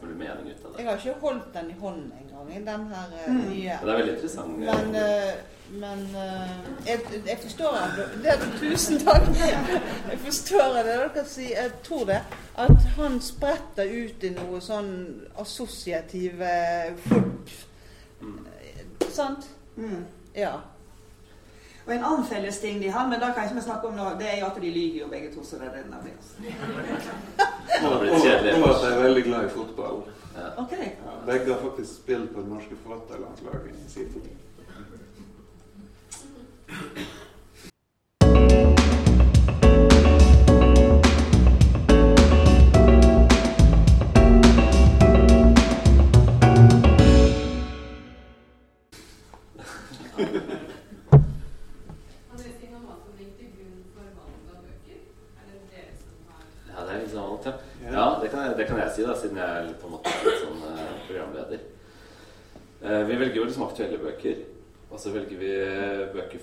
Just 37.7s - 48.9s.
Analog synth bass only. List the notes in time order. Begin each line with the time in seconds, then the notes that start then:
38.22 B1
38.64 D2
39.07 B1
39.63 A1
39.91 D2
40.19 C2
40.48 B1
40.90 D2
41.33 B1
41.89 A1
42.18 D2
42.46 C2
42.74 B1
43.17 A#1
43.59 A1
44.16 F#1
44.44 A#1
44.72 C2
45.01 B1
45.43 A#1
45.86 C#2
46.14 B2
46.42 B2
46.56 A#2
46.84 D2
46.99 B1